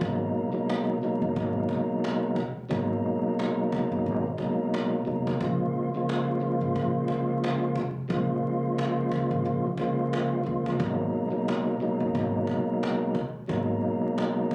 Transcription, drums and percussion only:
0.01 cajon bass
0.34 cajon slap
0.54 cajon slap
0.69 cajon slap
0.90 cajon slap
1.03 cajon slap
1.22 cajon slap
1.36 cajon bass, cajon slap
1.55 cajon slap
1.69 cajon bass
1.90 cajon slap
2.04 cajon slap
2.23 cajon slap
2.36 cajon bass
2.57 cajon slap
2.71 cajon bass
2.91 cajon slap
3.04 cajon slap
3.24 cajon slap
3.39 cajon slap
3.59 cajon slap
3.72 cajon bass
3.92 cajon slap
4.07 cajon slap
4.25 cajon slap
4.38 cajon bass
4.60 cajon slap
4.74 cajon slap
4.93 cajon slap
5.08 cajon slap
5.27 cajon bass
5.40 cajon bass
5.74 cajon slap
5.93 cajon slap
6.09 cajon slap
6.29 cajon slap
6.42 cajon slap
6.62 cajon slap
6.76 cajon bass, cajon slap
6.94 cajon slap
7.08 cajon bass
7.29 cajon slap
7.44 cajon slap
7.63 cajon slap
7.75 cajon bass
7.97 cajon slap
8.10 cajon bass
8.43 cajon slap
8.63 cajon slap
8.78 cajon slap
8.98 cajon slap
9.12 cajon bass
9.31 cajon slap
9.46 cajon slap
9.64 cajon slap
9.78 cajon bass
9.99 cajon slap
10.13 cajon slap
10.32 cajon slap
10.47 cajon slap
10.66 cajon bass
10.80 cajon bass
11.13 cajon slap
11.32 cajon slap
11.48 cajon slap
11.68 cajon slap
11.81 cajon slap
12.01 cajon slap
12.15 cajon bass, cajon slap
12.34 cajon slap
12.47 cajon bass
12.69 cajon slap
12.83 cajon slap
13.02 cajon slap
13.15 cajon bass
13.36 cajon slap
13.49 cajon bass
13.70 cajon slap
13.83 cajon slap
14.02 cajon slap
14.18 cajon slap
14.38 cajon slap
14.51 cajon bass

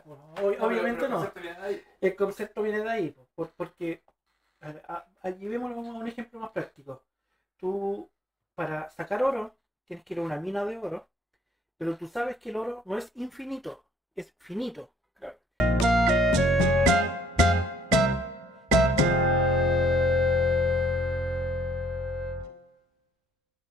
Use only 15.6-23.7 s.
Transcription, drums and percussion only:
15.80 high bongo, high conga, maracas
16.07 high conga, claves, maracas
16.33 high bongo, low bongo, high conga, maracas
16.60 high bongo, high conga, maracas
16.86 low bongo, high conga, claves, maracas
17.39 low bongo, high conga, claves, maracas
17.92 low bongo, high conga, claves, maracas
18.71 low bongo, high conga, claves, maracas
18.98 low bongo, low conga, claves, maracas

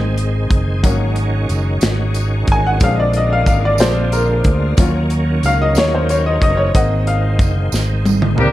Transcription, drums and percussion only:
0.18 closed hi-hat
0.51 kick, closed hi-hat
0.84 kick, closed hi-hat, tambourine
1.16 closed hi-hat
1.49 closed hi-hat, tambourine
1.81 snare, closed hi-hat, tambourine
2.14 closed hi-hat, tambourine
2.47 kick, closed hi-hat
2.80 kick, closed hi-hat, tambourine
3.13 closed hi-hat
3.46 kick, closed hi-hat, tambourine
3.78 snare, closed hi-hat, tambourine
4.12 closed hi-hat, tambourine
4.44 kick, closed hi-hat
4.77 kick, closed hi-hat, tambourine
5.10 closed hi-hat
5.43 closed hi-hat, tambourine
5.75 snare, closed hi-hat, tambourine
6.09 closed hi-hat, tambourine
6.42 kick, closed hi-hat
6.75 kick, closed hi-hat, tambourine
7.07 closed hi-hat
7.39 kick, closed hi-hat, tambourine
7.72 snare, tambourine
8.06 high tom, tambourine
8.22 mid tom
8.38 mid tom

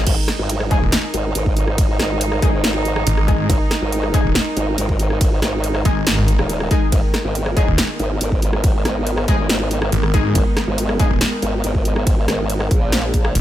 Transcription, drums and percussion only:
0.07 kick, closed hi-hat, ride, crash
0.28 cross-stick, snare, closed hi-hat
0.49 closed hi-hat, ride
0.60 cross-stick
0.71 kick, closed hi-hat
0.92 snare, closed hi-hat, ride
1.14 closed hi-hat
1.35 closed hi-hat, ride
1.46 kick
1.57 closed hi-hat
1.68 cross-stick
1.78 kick, closed hi-hat, ride
2.00 cross-stick, snare, closed hi-hat
2.21 closed hi-hat, ride
2.32 cross-stick
2.42 kick, closed hi-hat
2.64 snare, closed hi-hat, ride
2.85 closed hi-hat
2.96 cross-stick
3.07 closed hi-hat, ride
3.18 cross-stick
3.28 kick, closed hi-hat
3.50 kick, closed hi-hat, ride
3.71 cross-stick, snare, closed hi-hat
3.92 closed hi-hat, ride
4.03 cross-stick
4.14 kick, closed hi-hat
4.35 snare, closed hi-hat, ride
4.57 closed hi-hat
4.78 closed hi-hat, ride
4.89 kick
4.99 closed hi-hat
5.10 cross-stick
5.21 kick, closed hi-hat, ride
5.42 cross-stick, snare, closed hi-hat
5.64 closed hi-hat, ride
5.75 cross-stick
5.85 kick, closed hi-hat
6.07 snare, closed hi-hat, ride
6.28 closed hi-hat
6.39 cross-stick
6.49 closed hi-hat, ride
6.60 cross-stick
6.71 kick, closed hi-hat
6.92 kick, closed hi-hat, ride
7.14 cross-stick, snare, closed hi-hat
7.35 closed hi-hat, ride
7.46 cross-stick
7.57 kick, closed hi-hat
7.78 snare, closed hi-hat, ride
7.99 closed hi-hat
8.21 closed hi-hat, ride
8.32 kick
8.42 closed hi-hat
8.53 cross-stick
8.64 kick, closed hi-hat, ride
8.85 cross-stick, snare, closed hi-hat
9.07 closed hi-hat, ride
9.18 cross-stick
9.28 kick, closed hi-hat
9.49 snare, closed hi-hat, ride
9.71 closed hi-hat
9.82 cross-stick
9.92 closed hi-hat, ride
10.03 cross-stick
10.14 kick, closed hi-hat
10.35 kick, closed hi-hat, ride
10.57 cross-stick, snare, closed hi-hat
10.78 closed hi-hat, ride
10.89 cross-stick
11.00 kick, closed hi-hat
11.21 snare, closed hi-hat, ride
11.42 closed hi-hat
11.64 closed hi-hat, ride
11.75 kick
11.85 closed hi-hat
11.96 cross-stick
12.07 kick, closed hi-hat, ride
12.28 cross-stick, snare, closed hi-hat
12.50 closed hi-hat, ride
12.60 cross-stick
12.71 kick, closed hi-hat
12.92 snare, closed hi-hat, ride
13.14 kick, closed hi-hat
13.25 cross-stick
13.35 closed hi-hat, ride

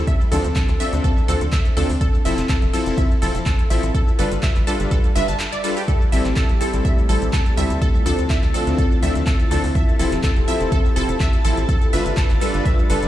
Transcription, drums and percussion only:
0.07 kick, closed hi-hat, shaker
0.21 shaker
0.32 open hi-hat, shaker
0.44 closed hi-hat, shaker
0.56 kick, clap, closed hi-hat, shaker
0.68 clap, closed hi-hat, shaker
0.80 open hi-hat, shaker
0.93 closed hi-hat, shaker
1.04 kick, closed hi-hat, shaker
1.18 shaker
1.28 open hi-hat, shaker
1.41 closed hi-hat, shaker
1.52 kick, clap, closed hi-hat, shaker
1.65 closed hi-hat, shaker
1.77 open hi-hat, shaker
1.90 open hi-hat, shaker
2.01 kick, closed hi-hat, shaker
2.15 shaker
2.25 open hi-hat, shaker
2.38 clap, closed hi-hat, shaker
2.49 kick, clap, closed hi-hat, shaker
2.62 closed hi-hat, shaker
2.73 open hi-hat, shaker
2.86 closed hi-hat, shaker
2.98 kick, closed hi-hat, shaker
3.11 shaker
3.22 open hi-hat, shaker
3.35 closed hi-hat, shaker
3.46 kick, clap, closed hi-hat, shaker
3.59 closed hi-hat, shaker
3.70 open hi-hat, shaker
3.83 closed hi-hat, shaker
3.95 kick, closed hi-hat, shaker
4.08 shaker
4.19 open hi-hat, shaker
4.32 closed hi-hat, shaker
4.43 kick, clap, closed hi-hat, shaker
4.56 clap, closed hi-hat, shaker
4.67 open hi-hat, shaker
4.80 closed hi-hat, shaker
4.91 kick, closed hi-hat, shaker
5.04 closed hi-hat, shaker
5.15 open hi-hat, shaker
5.28 closed hi-hat, shaker
5.40 clap, closed hi-hat, shaker
5.53 closed hi-hat, shaker
5.64 open hi-hat, shaker
5.77 open hi-hat, shaker
5.88 kick, closed hi-hat, shaker
6.02 shaker
6.12 open hi-hat, shaker
6.25 clap, closed hi-hat, shaker
6.36 kick, clap, closed hi-hat, shaker
6.49 closed hi-hat, shaker
6.61 open hi-hat, shaker
6.73 closed hi-hat, shaker
6.85 kick, closed hi-hat, shaker
6.98 shaker
7.09 open hi-hat, shaker
7.22 closed hi-hat, shaker
7.33 kick, clap, closed hi-hat, shaker
7.46 closed hi-hat, shaker
7.57 open hi-hat, shaker
7.70 closed hi-hat, shaker
7.82 kick, closed hi-hat, shaker
7.95 shaker
8.06 open hi-hat, shaker
8.19 closed hi-hat, shaker
8.30 kick, clap, closed hi-hat, shaker
8.43 clap, closed hi-hat, shaker
8.54 open hi-hat, shaker
8.67 closed hi-hat, shaker
8.78 kick, closed hi-hat, shaker
8.92 shaker
9.03 open hi-hat, shaker
9.15 closed hi-hat, shaker
9.27 kick, clap, closed hi-hat, shaker
9.40 closed hi-hat, shaker
9.51 open hi-hat, shaker
9.64 open hi-hat, shaker
9.75 kick, closed hi-hat, shaker
9.89 shaker
9.99 open hi-hat, shaker
10.12 clap, closed hi-hat, shaker
10.23 kick, clap, closed hi-hat, shaker
10.36 closed hi-hat, shaker
10.48 open hi-hat, shaker
10.61 closed hi-hat, shaker
10.72 kick, closed hi-hat, shaker
10.86 shaker
10.96 open hi-hat, shaker
11.09 closed hi-hat, shaker
11.20 kick, clap, closed hi-hat, shaker
11.33 closed hi-hat, shaker
11.45 open hi-hat, shaker
11.57 closed hi-hat, shaker
11.69 kick, closed hi-hat, shaker
11.82 closed hi-hat, shaker
11.93 open hi-hat, shaker
12.06 closed hi-hat, shaker
12.17 kick, clap, closed hi-hat, shaker
12.30 clap, closed hi-hat, shaker
12.41 open hi-hat, shaker
12.54 closed hi-hat, shaker
12.66 kick, closed hi-hat, shaker
12.79 shaker
12.90 open hi-hat, shaker
13.02 closed hi-hat, shaker

